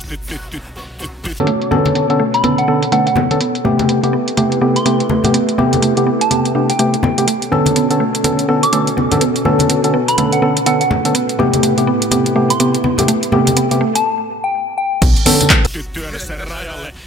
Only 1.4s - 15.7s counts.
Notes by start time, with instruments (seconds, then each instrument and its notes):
Already playing: ambient pad B2 C#4 F#4 A4 C#5, synth stab B3 C#4 A4
1.47 synth arpeggio sound A3, closed hi-hat
1.62 closed hi-hat
1.71 synth stab D3 B3 C#4 A4, synth arpeggio sound B3, low conga
1.85 closed hi-hat, high conga
1.95 synth arpeggio sound B3, closed hi-hat
2.10 synth stab D3 B3 C#4 A4, closed hi-hat
2.20 synth arpeggio sound A3
2.34 synth bell B5, closed hi-hat
2.43 synth stab D3 B3 C#4 A4, synth arpeggio sound B3, closed hi-hat, high conga
2.58 synth bell F#5, closed hi-hat
2.68 synth stab D3 B3 C#4 A4, synth arpeggio sound B3
2.83 closed hi-hat
2.92 synth stab D3 B3 C#4 A4, synth arpeggio sound A3, synth bell F#5, closed hi-hat
3.07 synth bell F#5, closed hi-hat
3.16 synth arpeggio sound B3, high conga, low conga
3.31 synth stab D3 B3 C#4 A4, closed hi-hat
3.41 ambient pad A3 E4 G4 A4 B4, synth arpeggio sound B3, closed hi-hat
3.55 closed hi-hat
3.64 synth stab C3 A3 B3 G4, synth arpeggio sound A3, low conga
3.79 closed hi-hat, high conga
3.89 synth arpeggio sound B3, closed hi-hat
4.03 synth stab C3 A3 B3 G4, closed hi-hat
4.13 synth arpeggio sound B3
4.28 closed hi-hat
4.37 synth stab C3 A3 B3 G4, synth arpeggio sound A3, closed hi-hat, high conga
4.52 closed hi-hat
4.61 synth stab C3 A3 B3 G4, synth arpeggio sound B3
4.76 synth bell C6, closed hi-hat
4.85 synth stab C3 A3 B3 G4, synth arpeggio sound B3, closed hi-hat
5.00 closed hi-hat
5.10 synth arpeggio sound A3, high conga
5.24 synth stab C3 A3 B3 G4, closed hi-hat, low conga
5.34 synth arpeggio sound B3, closed hi-hat
5.49 closed hi-hat
5.58 synth stab C3 A3 B3 G4, synth arpeggio sound B3, low conga
5.73 closed hi-hat, high conga
5.82 synth arpeggio sound A3, closed hi-hat
5.97 synth stab C3 A3 B3 G4, closed hi-hat
6.07 synth arpeggio sound B3
6.21 synth bell A5, closed hi-hat
6.31 synth stab C3 A3 B3 G4, synth arpeggio sound B3, closed hi-hat, high conga
6.45 closed hi-hat
6.55 synth stab C3 A3 B3 G4, synth arpeggio sound D4
6.70 synth bell G5, closed hi-hat
6.79 synth stab C3 A3 B3 G4, synth arpeggio sound A3, closed hi-hat
6.94 closed hi-hat
7.03 synth arpeggio sound B3, synth bell G5, high conga, low conga
7.18 synth stab C3 A3 B3 G4, closed hi-hat
7.28 ambient pad B2 C#4 F#4 A4 C#5, synth arpeggio sound A3, closed hi-hat
7.42 closed hi-hat
7.52 synth stab D3 B3 C#4 A4, synth arpeggio sound B3, low conga
7.66 closed hi-hat, high conga
7.76 synth arpeggio sound B3, closed hi-hat
7.90 synth stab D3 B3 C#4 A4, closed hi-hat
8.00 synth arpeggio sound A3
8.15 closed hi-hat
8.24 synth stab D3 B3 C#4 A4, synth arpeggio sound B3, closed hi-hat, high conga
8.39 closed hi-hat
8.48 synth stab D3 B3 C#4 A4, synth arpeggio sound B3
8.63 synth bell D6, closed hi-hat
8.72 synth stab D3 B3 C#4 A4, synth arpeggio sound A3, closed hi-hat
8.87 closed hi-hat
8.97 synth arpeggio sound B3, high conga
9.11 synth stab D3 B3 C#4 A4, closed hi-hat, low conga
9.21 synth arpeggio sound B3, ambient pad B4, closed hi-hat
9.36 closed hi-hat
9.45 synth stab D3 B3 C#4 A4, synth arpeggio sound A3, low conga
9.59 closed hi-hat, high conga
9.70 synth arpeggio sound B3, closed hi-hat
9.84 synth stab D3 B3 C#4 A4, closed hi-hat
9.94 synth arpeggio sound B3
10.08 synth bell B5, closed hi-hat
10.18 synth stab D3 B3 C#4 A4, synth arpeggio sound A3, closed hi-hat, high conga
10.32 synth bell F#5, closed hi-hat
10.42 synth stab D3 B3 C#4 A4, synth arpeggio sound B3
10.57 closed hi-hat
10.66 synth stab D3 B3 C#4 A4, synth arpeggio sound B3, synth bell F#5, closed hi-hat
10.81 synth bell F#5, closed hi-hat
10.91 synth arpeggio sound A3, high conga, low conga
11.05 synth stab D3 B3 C#4 A4, closed hi-hat
11.15 ambient pad A2 B3 E4 G4, synth arpeggio sound B3, closed hi-hat
11.29 closed hi-hat
11.39 synth stab C3 A3 B3 G4, synth arpeggio sound B3, low conga
11.54 closed hi-hat, high conga
11.63 synth arpeggio sound A3, closed hi-hat
11.77 synth stab C3 A3 B3 G4, closed hi-hat
11.87 synth arpeggio sound B3
12.02 closed hi-hat
12.11 synth stab C3 A3 B3 G4, synth arpeggio sound B3, closed hi-hat, high conga
12.26 closed hi-hat
12.35 synth stab C3 A3 B3 G4, synth arpeggio sound A3
12.50 synth bell C6, closed hi-hat
12.60 synth stab C3 A3 B3 G4, synth arpeggio sound B3, closed hi-hat
12.75 closed hi-hat
12.84 synth arpeggio sound B3, high conga
12.98 synth stab C3 A3 B3 G4, closed hi-hat, low conga
13.08 synth arpeggio sound A3, ambient pad A4, closed hi-hat
13.23 closed hi-hat
13.32 synth stab C3 A3 B3 G4, synth arpeggio sound B3, low conga
13.47 closed hi-hat, high conga
13.57 synth arpeggio sound B3, closed hi-hat
13.71 synth stab C3 A3 B3 G4, closed hi-hat
13.81 synth arpeggio sound A3
13.95 synth bell A5, closed hi-hat
14.44 synth bell G5
14.78 synth bell G5
15.02 fm bass B1, synth arpeggio sound B3, ambient pad C#4 A4 C#5, kick, closed hi-hat, tambourine, crash
15.16 closed hi-hat, tambourine
15.26 synth stab D3 B3 C#4 A4, synth arpeggio sound B3, open hi-hat, low conga
15.41 closed hi-hat, tambourine, high conga
15.50 synth arpeggio sound A3, kick, clap, closed hi-hat, tambourine